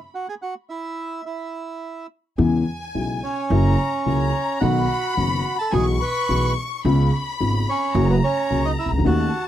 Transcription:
Already playing: violin section B5
0.15 bandoneon F#4 F#5
0.29 bandoneon G#4 G#5
0.42 bandoneon F#4 F#5
0.69 bandoneon E4 E5
1.26 bandoneon E4 E5
2.38 upright bass E2, upright piano E2 C#3 E3 G#3 B3 E4, violin section G#5
2.95 upright piano B1 B2 C#3 G#3 B3 E4, upright bass B1
3.23 bandoneon C#4 C#5
3.50 upright bass F#1, upright piano F#2 C#3 F#3 A#3 E4, violin section A#5
4.05 upright piano C#2 C#3 F#3 A#3 E4, upright bass C#2, violin section A#5
4.60 upright piano B1 B2 D#3 F#3 B3 F#4, upright bass B1, bandoneon F#4 F#5, violin section B5
5.15 upright piano F#1 F#2 D#3 F#3 B3 F#4, upright bass F#1, bandoneon F#4 F#5
5.59 bandoneon A4 A5
5.71 upright piano B1 B2 E3 G#3 B3 F#4, upright bass B1, bandoneon G#4 G#5, violin section C#6
6.00 bandoneon B4 B5
6.29 upright bass B1, upright piano B1 B2 E3 G#3 B3 F#4
6.84 upright bass C#2, upright piano C#2 C#3 G#3 B3 F4, violin section B5
7.40 upright piano G#1 G#2 C#3 G#3 B3 F4, upright bass G#1
7.69 bandoneon C#4 C#5
7.94 upright bass F#1, upright piano F#2 C#3 F#3 A#3 F#4, violin section A#5
8.10 bandoneon B3 B4
8.24 bandoneon C#4 C#5
8.50 upright bass C#2, upright piano C#2 C#3 F#3 A#3 F#4
8.65 bandoneon D#4 D#5
8.79 bandoneon E4 E5
8.85 upright piano C2, upright bass C2
8.92 upright piano C#2, upright bass C#2
8.98 upright piano D2, upright bass D2
9.04 upright piano D#2 D#3 A3 C#4 F#4, upright bass D#2, bandoneon F#4 F#5, violin section A5

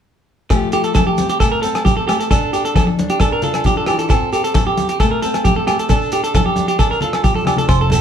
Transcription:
0.50 steel-string acoustic guitar F2 F3 A3 G4, muted clean electric guitar stroke, muted steel-string acoustic guitar stroke, kick, cross-stick, closed hi-hat, low agogo, shekere
0.72 clean electric guitar G4, steel-string acoustic guitar A4, closed hi-hat, shekere
0.84 clean electric guitar A4, closed hi-hat, shekere
0.95 steel-string acoustic guitar F3, clean electric guitar A4, kick, cross-stick, closed hi-hat, muted conga, high conga, low agogo, shekere
1.07 clean electric guitar G4
1.18 steel-string acoustic guitar C4, closed hi-hat, high conga, shekere
1.29 clean electric guitar G4, closed hi-hat
1.40 steel-string acoustic guitar C3 A3, clean electric guitar A4, kick, cross-stick, closed hi-hat, muted conga, low agogo, shekere
1.52 clean electric guitar A#4
1.62 steel-string acoustic guitar C4, clean electric guitar A4, closed hi-hat, muted conga, shekere
1.75 cross-stick, closed hi-hat, low agogo
1.85 steel-string acoustic guitar F3, clean electric guitar G4, kick, closed hi-hat, high conga, shekere
1.97 clean electric guitar A4
2.08 steel-string acoustic guitar A3, clean electric guitar G4, cross-stick, closed hi-hat, low agogo, shekere
2.20 clean electric guitar A4, closed hi-hat, shekere
2.30 steel-string acoustic guitar C3 D4, clean electric guitar A4, kick, cross-stick, closed hi-hat, muted conga, low agogo, shekere
2.53 clean electric guitar G4, steel-string acoustic guitar A4, closed hi-hat, shekere
2.65 clean electric guitar A4, closed hi-hat, shekere
2.74 steel-string acoustic guitar E3, clean electric guitar A4, kick, cross-stick, closed hi-hat, muted conga, high conga, low agogo, shekere
2.87 muted clean electric guitar stroke
2.98 steel-string acoustic guitar D4, closed hi-hat, high conga
3.10 clean electric guitar G4, closed hi-hat
3.20 steel-string acoustic guitar D3 D4, clean electric guitar A4, kick, cross-stick, closed hi-hat, muted conga, low agogo, shekere
3.32 clean electric guitar A#4
3.42 steel-string acoustic guitar F4, clean electric guitar A4, closed hi-hat, muted conga, low conga, shekere
3.54 cross-stick, closed hi-hat, low agogo
3.64 steel-string acoustic guitar D3, clean electric guitar G4, kick, closed hi-hat, high conga, shekere
3.77 clean electric guitar A4
3.86 steel-string acoustic guitar E3, clean electric guitar G4, cross-stick, closed hi-hat, low agogo, shekere
3.99 clean electric guitar A4, closed hi-hat, shekere
4.09 steel-string acoustic guitar F2 C4, clean electric guitar A4, kick, cross-stick, closed hi-hat, muted conga, low agogo, shekere
4.33 clean electric guitar G4, steel-string acoustic guitar A4, closed hi-hat, shekere
4.44 clean electric guitar A4, closed hi-hat, shekere
4.54 steel-string acoustic guitar F3, clean electric guitar A4, kick, cross-stick, closed hi-hat, muted conga, high conga, low agogo, shekere
4.67 clean electric guitar G4
4.77 steel-string acoustic guitar C4, closed hi-hat, high conga, shekere
4.89 clean electric guitar G4, closed hi-hat
5.00 steel-string acoustic guitar C3 A3, clean electric guitar A4, kick, cross-stick, closed hi-hat, muted conga, low agogo, shekere
5.11 clean electric guitar A#4
5.22 steel-string acoustic guitar C4, clean electric guitar A4, closed hi-hat, muted conga, shekere
5.34 cross-stick, closed hi-hat, low agogo
5.44 steel-string acoustic guitar F3, clean electric guitar G4, kick, closed hi-hat, high conga, shekere
5.56 clean electric guitar A4
5.67 steel-string acoustic guitar A3, clean electric guitar G4, cross-stick, closed hi-hat, low agogo, shekere
5.79 clean electric guitar A4, closed hi-hat, shekere
5.89 steel-string acoustic guitar C3 D4, clean electric guitar A4, kick, cross-stick, closed hi-hat, muted conga, low agogo, shekere
6.01 shekere
6.11 clean electric guitar G4, steel-string acoustic guitar A4, closed hi-hat, shekere
6.24 clean electric guitar A4, closed hi-hat, shekere
6.34 steel-string acoustic guitar E3, clean electric guitar A4, kick, cross-stick, closed hi-hat, muted conga, high conga, low agogo, shekere
6.46 clean electric guitar G4
6.56 steel-string acoustic guitar D4, closed hi-hat, high conga, shekere
6.68 clean electric guitar G4, closed hi-hat, shekere
6.79 steel-string acoustic guitar D3 D4, clean electric guitar A4, kick, cross-stick, closed hi-hat, muted conga, low agogo, shekere
6.91 clean electric guitar A#4, shekere
7.01 steel-string acoustic guitar F4, clean electric guitar A4, closed hi-hat, muted conga, low conga
7.13 cross-stick, closed hi-hat, low agogo
7.23 clean electric guitar G4, muted steel-string acoustic guitar stroke, kick, closed hi-hat, high conga, shekere
7.35 clean electric guitar A4, high conga, shekere
7.45 steel-string acoustic guitar D4, clean electric guitar G4, cross-stick, closed hi-hat, low conga, low agogo, shekere
7.57 clean electric guitar A4, closed hi-hat, low conga, shekere
7.69 fingered electric bass F1, clean electric guitar C5, muted steel-string acoustic guitar stroke, kick, cross-stick, closed hi-hat, low agogo, shekere
7.81 clean electric guitar A4
7.90 steel-string acoustic guitar C4, clean electric guitar A4, closed hi-hat, high conga, shekere

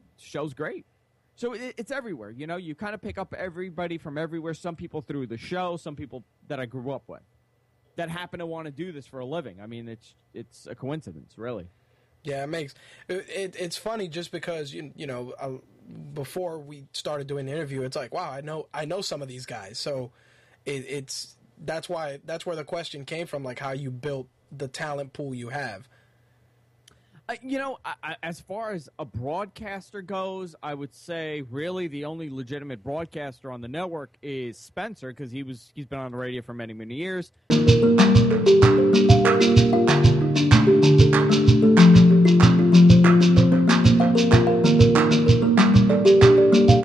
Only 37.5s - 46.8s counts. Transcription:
Already playing: kalimba D#4 A#4
37.51 kalimba D#3 A#3, shekere
37.67 kalimba A#4, shekere
37.82 kalimba A#3 A#4
37.99 kalimba G3, clap, shekere
38.15 kalimba G3, shekere
38.31 kalimba A4, clap
38.46 kalimba G4, shekere
38.62 kalimba D4, clap, shekere
38.78 kalimba G4 C5
38.93 kalimba G3 A#3, shekere
39.09 kalimba F5, shekere
39.24 kalimba A#4, clap
39.40 kalimba A#3 F4, shekere
39.57 shekere
39.73 kalimba F4 F5
39.88 kalimba D3, clap, shekere
40.04 kalimba D3, shekere
40.21 kalimba D#4
40.36 kalimba D4, shekere
40.52 kalimba A3, clap, shekere
40.67 kalimba D4 G4
40.83 kalimba D3, shekere
40.99 kalimba A4, shekere
41.14 kalimba D4, clap
41.30 kalimba A3, shekere
41.48 shekere
41.62 kalimba A3 A4
41.77 kalimba F3, clap, shekere
41.95 kalimba F3, clap, shekere
42.11 kalimba G4
42.25 kalimba F4, shekere
42.41 kalimba C4, clap, shekere
42.59 kalimba F4
42.72 kalimba F3, shekere
42.90 kalimba C5, shekere
43.04 kalimba F4, clap
43.21 kalimba C4, shekere
43.37 kalimba C5, clap, shekere
43.52 kalimba C4 C5, clap
43.68 kalimba A#3, clap, shekere
43.84 kalimba A#3, shekere
44.00 kalimba C5 F5, clap
44.15 kalimba A#4, shekere
44.31 kalimba F4 A#4, clap, shekere
44.47 kalimba A#4 F5
44.64 kalimba D#3 A#3, shekere
44.79 kalimba A#4, shekere
44.96 kalimba D#4, clap
45.11 kalimba D#3 A#3, shekere
45.26 kalimba A#4, shekere
45.42 kalimba A#3 A#4
45.58 kalimba G3, clap, shekere
45.74 kalimba G3, shekere
45.90 kalimba A4 D5, clap
46.05 kalimba G4, shekere
46.21 kalimba D4 G4, clap, shekere
46.37 kalimba G4 D5
46.52 kalimba G3 A#3, shekere
46.68 kalimba F5, shekere

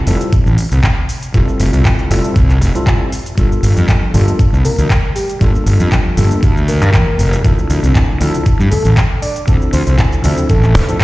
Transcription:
0.07 fingered electric bass F1, tine electric piano G3 C4 E4 F4 A4, open hi-hat, shaker
0.21 closed hi-hat, shaker
0.32 muted fingered electric bass stroke, kick, closed hi-hat, shaker
0.46 fingered electric bass A1, shaker
0.58 open hi-hat, shaker
0.71 fingered electric bass C2, closed hi-hat, shaker
0.83 kick, clap, closed hi-hat, shaker
1.09 open hi-hat, shaker
1.23 closed hi-hat, shaker
1.34 fingered electric bass F1, tine electric piano G3 C4 E4 F4 A4, kick, closed hi-hat, shaker
1.48 shaker
1.60 fingered electric bass F1, open hi-hat, shaker
1.73 fingered electric bass C2, closed hi-hat, shaker
1.85 kick, clap, closed hi-hat, shaker
1.99 closed hi-hat
2.10 fingered electric bass F1, tine electric piano G3 C4 E4 F4 A4, open hi-hat, shaker
2.24 closed hi-hat, shaker
2.36 fingered electric bass C2, kick, closed hi-hat, shaker
2.50 clap, closed hi-hat, shaker
2.61 fingered electric bass F1, open hi-hat, shaker
2.75 tine electric piano G3 C4 E4 F4 A4, closed hi-hat, shaker
2.87 kick, clap, closed hi-hat, shaker
3.12 open hi-hat, shaker
3.26 closed hi-hat, shaker
3.37 fingered electric bass G1, tine electric piano G3 A#3 D4 F4 A4, kick, closed hi-hat, shaker
3.52 shaker
3.63 fingered electric bass G1, open hi-hat, shaker
3.77 fingered electric bass F2, closed hi-hat, shaker
3.88 kick, clap, closed hi-hat, shaker
4.14 fingered electric bass G1, tine electric piano G3 A#3 D4 F4 A4, open hi-hat, high conga, low conga, shaker
4.28 closed hi-hat, shaker
4.39 muted fingered electric bass stroke, kick, closed hi-hat, shaker
4.53 fingered electric bass C2, shaker
4.65 soft synth lead A#4, open hi-hat, low conga, shaker
4.78 fingered electric bass D2, closed hi-hat, high conga, shaker
4.90 kick, clap, closed hi-hat, shaker
5.16 soft synth lead G4, open hi-hat, shaker
5.30 closed hi-hat, shaker
5.40 fingered electric bass G1, tine electric piano G3 A#3 D4 F4 A4, kick, closed hi-hat, shaker
5.55 shaker
5.66 fingered electric bass G1, open hi-hat, shaker
5.80 fingered electric bass F2, closed hi-hat, shaker
5.92 kick, clap, closed hi-hat, shaker
6.17 fingered electric bass G1, tine electric piano G3 A#3 D4 F4 A4, open hi-hat, high conga, low conga, shaker
6.31 closed hi-hat, shaker
6.43 fingered electric bass D2, kick, closed hi-hat, shaker
6.57 shaker
6.68 soft synth lead A#4, open hi-hat, low conga, shaker
6.81 fingered electric bass G2, closed hi-hat, high conga, shaker
6.94 fingered electric bass E2, kick, clap, closed hi-hat, shaker
7.19 fingered electric bass F1, open hi-hat, shaker
7.33 closed hi-hat, shaker
7.43 fingered electric bass D2, tine electric piano F3 C4 D4 E4 A4, kick, closed hi-hat, shaker
7.59 shaker
7.70 fingered electric bass D2, open hi-hat, shaker
7.83 fingered electric bass C2, closed hi-hat, shaker
7.95 kick, clap, closed hi-hat, shaker
8.20 fingered electric bass D2, tine electric piano F3 C4 D4 E4 A4, open hi-hat, high conga, low conga, shaker
8.34 closed hi-hat, shaker
8.46 muted fingered electric bass stroke, kick, closed hi-hat, shaker
8.60 fingered electric bass G2, shaker
8.71 soft synth lead A4, open hi-hat, low conga, shaker
8.85 fingered electric bass A1, closed hi-hat, high conga, shaker
8.97 kick, clap, closed hi-hat, shaker
9.22 soft synth lead D5, open hi-hat, shaker
9.36 closed hi-hat, shaker
9.47 fingered electric bass D2, tine electric piano F3 C4 D4 E4 A4, kick, closed hi-hat, shaker
9.62 shaker
9.73 fingered electric bass D2, soft synth lead C5, open hi-hat, shaker
9.87 fingered electric bass C2, soft synth lead C5, closed hi-hat, shaker
9.99 kick, clap, closed hi-hat, shaker
10.12 closed hi-hat, shaker
10.24 fingered electric bass D2, tine electric piano F3 C4 D4 E4 A4, open hi-hat, high conga, low conga, shaker
10.38 closed hi-hat, shaker
10.49 fingered electric bass A1, soft synth lead A4, kick, closed hi-hat, shaker
10.63 clap, shaker
10.75 fingered electric bass G2, open hi-hat, low conga, shaker
10.87 tine electric piano F3 C4 D4 E4 A4, closed hi-hat, high conga, shaker
11.01 kick, clap, closed hi-hat, high tom

